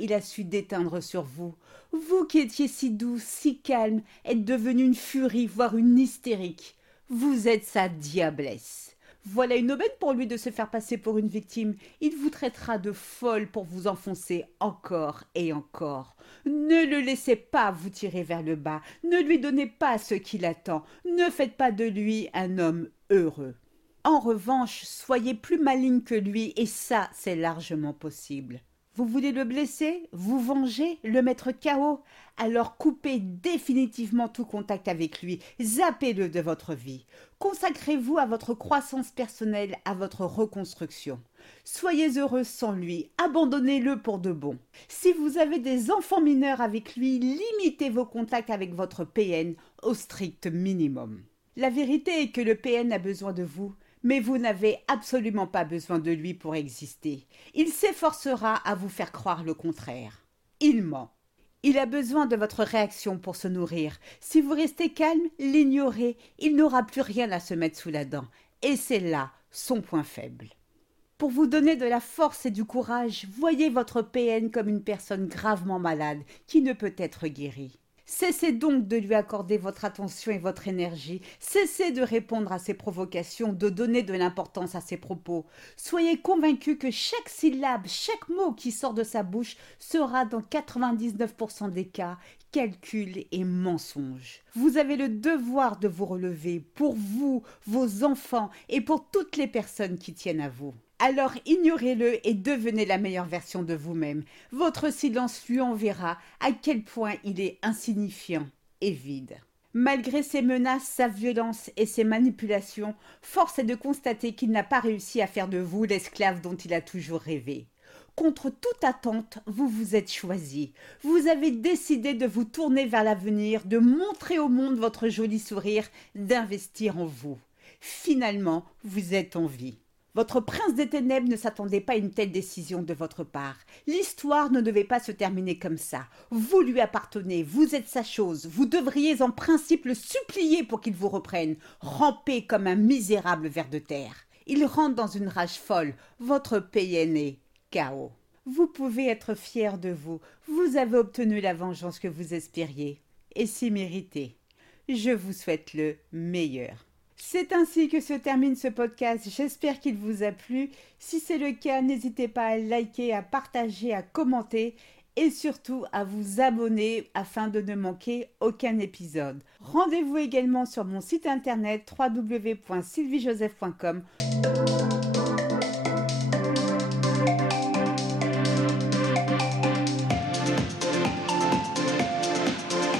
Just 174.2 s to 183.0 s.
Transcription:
Already playing: C3 A3 B4 E5
174.32 closed hi-hat
174.43 A3 C4 E4 B4 C5 E5, closed hi-hat
174.55 closed hi-hat
174.67 open hi-hat
174.79 A3 C4 E4 B4 G5, closed hi-hat
174.91 closed hi-hat
175.03 closed hi-hat
175.14 A3 C4 E4 B4 D5, open hi-hat
175.26 closed hi-hat
175.38 D5, closed hi-hat
175.50 A3 C4 E4 B4 E5, closed hi-hat
175.62 E5, open hi-hat
175.73 closed hi-hat
175.85 A3 C4 E4 B4 E5, closed hi-hat
175.97 closed hi-hat
176.09 open hi-hat
176.21 closed hi-hat
176.32 G3 C4 D4 C5 D5, closed hi-hat
176.44 closed hi-hat
176.56 open hi-hat
176.68 G3 C4 D4 C5 E5, closed hi-hat
176.80 closed hi-hat
176.91 closed hi-hat
177.03 G3 C4 D4 C5 D5, open hi-hat
177.15 closed hi-hat
177.27 F5, closed hi-hat
177.39 G3 C4 D4 C5 D5, closed hi-hat
177.50 G5, open hi-hat
177.62 closed hi-hat
177.74 G3 C4 D4 C5 D5 G5, closed hi-hat
177.86 closed hi-hat
177.98 open hi-hat
178.10 closed hi-hat
178.21 G3 C4 D4 C5 D5 E5, closed hi-hat
178.33 closed hi-hat
178.45 open hi-hat
178.57 G3 C4 D4 C5 E5, closed hi-hat
178.69 closed hi-hat
178.81 closed hi-hat
178.92 G3 C4 D4 C5 D5, open hi-hat
179.04 closed hi-hat
179.16 F5, closed hi-hat
179.28 G3 C4 D4 C5 D5, closed hi-hat
179.40 G5, open hi-hat
179.51 closed hi-hat
179.63 G3 C4 D4 C5 D5 G5, closed hi-hat
179.75 closed hi-hat
179.87 open hi-hat
179.99 closed hi-hat
180.10 D2 F3 C4 D4 F4 A4 D5 F5, kick, snare, closed hi-hat, riser, shaker
180.22 closed hi-hat
180.34 open hi-hat, shaker
180.46 F3 C4 D4 A4 E5, closed hi-hat, shaker
180.58 kick, snare, closed hi-hat, shaker
180.70 closed hi-hat, shaker
180.81 F3 C4 D4 A4 C5, open hi-hat, shaker
180.93 closed hi-hat, shaker
181.05 G5, kick, snare, closed hi-hat, shaker
181.17 closed hi-hat
181.29 A5, open hi-hat, shaker
181.40 F3 C4 D4 A4 E5, closed hi-hat, shaker
181.52 A5, kick, snare, closed hi-hat, shaker
181.64 closed hi-hat, shaker
181.76 F3 C4 D4 A4 C5, open hi-hat, shaker
181.88 closed hi-hat, shaker
181.99 F5, kick, snare, closed hi-hat, shaker
182.11 closed hi-hat
182.23 open hi-hat, shaker
182.35 F3 C4 D4 A4 E5, closed hi-hat, shaker
182.47 kick, snare, closed hi-hat, shaker
182.59 closed hi-hat, shaker
182.70 F3 C4 D4 A4 C5, open hi-hat, shaker
182.82 closed hi-hat, shaker
182.94 G5, kick, snare, closed hi-hat, shaker

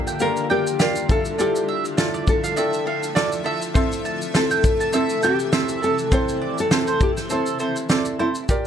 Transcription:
Already playing: D3 G3 A#3 F4 G4 A#4 D5 F5
0.02 A4
0.07 G5, shaker
0.20 A#3 F4 G4 A#4 D5 F5, shaker
0.36 shaker
0.50 F4 G4 A#4 D5 G5
0.67 shaker
0.79 F4 G4 A#4 D5 F5, snare, shaker
0.96 shaker
1.08 F3 A3 D4 E4 F4 A4 E5, kick, shaker
1.25 shaker
1.38 E4 F4 G4 A4 D5, shaker
1.56 shaker
1.68 E5
1.85 shaker
1.97 E4 F4 A4 D5, snare, shaker
2.14 D5, shaker
2.27 A4, kick, shaker
2.44 F5, shaker
2.56 D4 E4 F4 A4 D5 E5 G5, shaker
2.73 shaker
2.86 E4 F4 A4 F5
3.03 shaker
3.15 E4 F4 A4 D5, snare, shaker
3.32 shaker
3.44 E4 F4 A4 E5
3.62 shaker
3.74 C3 E3 C4 E4 A4 C5 E5, kick, shaker
3.92 shaker
4.05 A5, shaker
4.22 shaker
4.34 C4 E4 A4 C5, snare, shaker
4.51 G5, shaker
4.64 kick, shaker
4.80 A5, shaker
4.93 C4 E4 A4 C5 E5, shaker
5.09 shaker
5.23 C4 E4 G4 A4 G5, shaker
5.39 shaker
5.53 C4 E4 A4 C5 E5, snare, shaker
5.68 shaker
5.82 C4 E4 A4, shaker
5.98 shaker
6.11 C4 E4 A4 C5 G5, kick, shaker
6.28 shaker
6.42 D5
6.58 A4, shaker
6.71 C4 E4 A4 C5, snare, shaker
6.87 C5, shaker
7.00 G4, kick, shaker
7.17 C5, snare, shaker
7.29 C4 E4 A4 C5 E5, shaker
7.46 shaker
7.59 C4 E4 A4 C5, shaker
7.76 shaker
7.89 C4 E4 A4 C5 D5, snare, shaker
8.05 shaker
8.19 C4 E4 A4 C5
8.35 shaker
8.49 F4 G4 A#4 D5, kick, shaker

